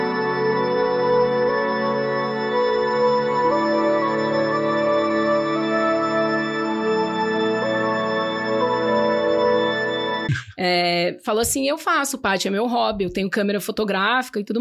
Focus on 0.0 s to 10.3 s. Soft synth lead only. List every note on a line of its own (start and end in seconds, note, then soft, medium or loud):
0.00 0.52 A4 medium
0.50 1.49 B4 medium
1.48 2.26 C#5 medium
2.50 3.52 B4 loud
3.50 4.03 D5 loud
4.01 4.54 C#5 medium
4.52 5.57 D5 loud
5.55 6.33 E5 loud
6.57 7.63 A4 loud
7.62 8.62 C#5 loud
8.60 10.14 B4 medium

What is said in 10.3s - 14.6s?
é, falou assim, eu faço, Paty, é meu hobby, eu tenho câmera fotográfica e tudo